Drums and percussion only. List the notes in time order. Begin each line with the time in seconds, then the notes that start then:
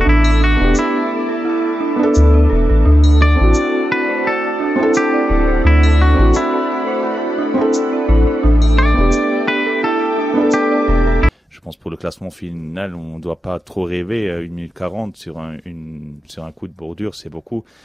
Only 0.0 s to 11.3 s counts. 0.24 triangle
0.75 shaker
2.15 shaker
3.04 triangle
3.54 shaker
4.94 shaker
5.83 triangle
6.34 shaker
7.74 shaker
8.62 triangle
9.12 shaker
10.51 shaker